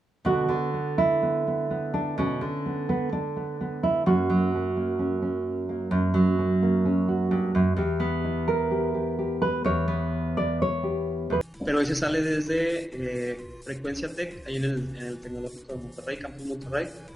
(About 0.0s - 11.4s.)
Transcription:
0.25 B2 D3 B3 F#4
0.49 D3
0.74 B3
0.98 E4
1.22 B3
1.47 B3
1.71 B3
1.94 D4
2.18 B2 C#4
2.41 D3
2.66 B3
2.89 B3
3.13 D4
3.36 B3
3.61 B3
3.83 E4
4.06 F#2 F#3 A#3 C#4 F#4
4.30 F#3
4.55 C#4
4.77 A#3
4.99 C#4
5.22 C#4
5.69 A#3
5.91 F#2
6.14 F#3
6.39 C#4
6.62 A#3
6.85 C#4
7.08 F#4
7.31 G2
7.55 F#2
7.76 E2 G4
8.00 B3
8.24 E4
8.48 A#4
8.71 G4
8.94 G4
9.19 G4
9.42 B4
9.64 E2 C#5
9.88 B3
10.37 D5
10.62 C#5
10.83 G4
11.30 E2 B4

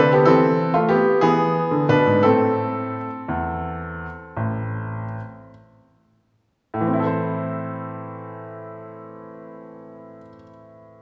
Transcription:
Already playing: D3 D4 B4
0.13 B3 G4
0.26 E3 C4 A4
0.74 A3 F4
0.89 B3 G4
1.21 E3 B3 G#4
1.71 D3
1.89 B2 D4 B4
2.06 G#2
2.23 A2 A3 C4 A4
3.28 E2
4.37 A1
6.74 A2
6.81 E3
6.87 C4
6.93 E4
7.00 A4
7.06 C5

